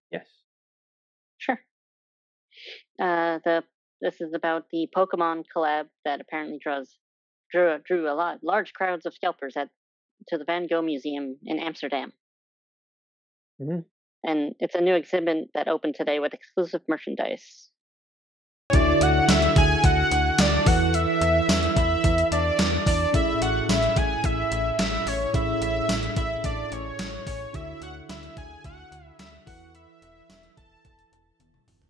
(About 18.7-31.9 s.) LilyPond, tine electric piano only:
<<
  \new Staff \with { instrumentName = "Tine electric piano" } { \time 4/4 \key a \major \tempo 4 = 109 <d' e' fis' a' e''>2.~ <d' e' fis' a' e''>8 <e' a' b'>8~ | <e' a' b'>2.~ <e' a' b'>8 r8 | <cis' e' gis' a' e''>1 | <cis' e' gis' a' e''>1 |
<d' e' fis' a' e''>2.~ <d' e' fis' a' e''>8 <e' a' b'>8~ | <e' a' b'>2.~ <e' a' b'>8 r8 | }
  \new Staff \with { instrumentName = "Tine electric piano" } { \clef bass \time 4/4 \key a \major d4. r2 e8~ | e4 r2. | a,4. r2 r8 | a,4. r2 r8 |
d4. r2 e8~ | e4 r2. | }
>>